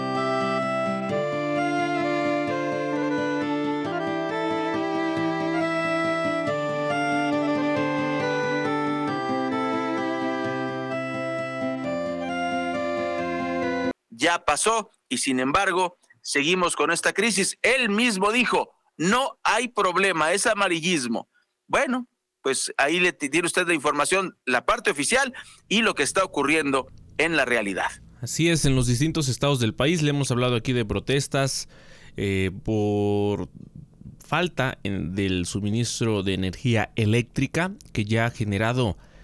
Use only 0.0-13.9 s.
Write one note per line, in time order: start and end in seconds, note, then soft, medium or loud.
0.00 1.19 C3 medium
0.00 0.39 G3 soft
0.00 0.61 E4 soft
0.00 0.14 G4 medium
0.00 0.58 G4 medium
0.15 1.19 G4 medium
0.15 1.00 E5 medium
0.41 0.84 G3 soft
0.62 1.19 E4 soft
0.86 1.19 G3 soft
1.01 1.09 E5 medium
1.06 2.47 D3 medium
1.06 2.93 F4 medium
1.12 1.58 D5 medium
1.32 1.78 D4 soft
1.56 1.99 F4 soft
1.56 1.97 F5 medium
1.79 2.25 D4 soft
1.95 2.02 E5 medium
2.00 2.93 F4 soft
2.04 2.50 D5 medium
2.25 2.71 D4 soft
2.47 3.84 D3 medium
2.47 2.96 C5 medium
2.72 3.17 D4 soft
2.92 3.86 D4 medium
2.92 3.40 F4 soft
2.96 3.02 B4 medium
3.02 3.08 C5 medium
3.10 3.42 B4 medium
3.18 3.64 D4 soft
3.40 3.94 F4 soft
3.40 3.86 A4 medium
3.64 4.06 D4 soft
3.85 5.15 E3 medium
3.85 6.46 E4 medium
3.85 3.92 G4 medium
3.92 3.98 F4 medium
3.99 4.30 G4 medium
4.07 4.50 D4 soft
4.29 4.73 G4 soft
4.29 4.75 A4 medium
4.51 4.94 D4 soft
4.73 5.56 G4 medium
4.73 5.60 G4 medium
4.95 5.40 D4 soft
5.17 6.46 E3 medium
5.40 5.84 D4 soft
5.53 5.60 F5 soft
5.61 6.04 G4 medium
5.61 6.49 E5 loud
5.84 6.24 D4 soft
6.04 6.90 G4 medium
6.25 6.69 D4 soft
6.44 7.75 D3 medium
6.44 9.09 D4 medium
6.44 6.91 D5 medium
6.69 7.11 B3 soft
6.90 7.32 G4 soft
6.90 7.30 F5 loud
7.12 7.54 B3 soft
7.31 8.19 G4 medium
7.31 7.42 D5 medium
7.42 7.46 E5 medium
7.48 7.57 D5 medium
7.55 7.97 B3 soft
7.55 7.61 C5 medium
7.62 7.75 D5 medium
7.75 9.16 D3 medium
7.75 8.21 C5 medium
7.98 8.42 B3 soft
8.20 8.64 G4 medium
8.20 8.66 B4 medium
8.43 8.86 B3 medium
8.64 9.51 G4 medium
8.64 9.09 A4 medium
8.87 9.17 B3 soft
9.07 10.43 C3 medium
9.07 11.37 E4 medium
9.07 9.48 G4 medium
9.29 9.73 C4 soft
9.51 9.96 E4 soft
9.51 9.98 A4 medium
9.73 10.21 C4 soft
9.97 10.90 E4 medium
9.97 10.93 G4 medium
10.22 10.68 C4 soft
10.44 11.93 C3 medium
10.69 11.14 C4 soft
10.90 11.37 E4 soft
10.90 11.75 E5 medium
11.14 11.61 C4 soft
11.38 11.93 E4 soft
11.61 12.05 C4 soft
11.76 11.83 E5 soft
11.82 13.17 F2 medium
11.82 13.91 F4 medium
11.82 12.23 D5 medium
12.06 12.50 C4 soft
12.21 12.28 G5 soft
12.29 12.73 F4 soft
12.29 12.76 F5 medium
12.51 12.96 C4 soft
12.74 13.61 F4 soft
12.74 13.20 D5 medium
12.97 13.39 C4 soft
13.18 13.91 F2 medium
13.18 13.63 C5 medium
13.40 13.83 C4 soft
13.62 13.91 F4 soft
13.62 13.91 B4 medium
13.84 13.91 C4 soft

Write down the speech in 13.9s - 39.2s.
ya pasó, y sin embargo, seguimos con esta crisis. Él mismo dijo, no hay problema, es amarillismo. Bueno, pues ahí le tiene usted la información, la parte oficial y lo que está ocurriendo en la realidad. Así es, en los distintos estados del país le hemos hablado aquí de protestas eh, por falta del suministro de energía eléctrica que ya ha generado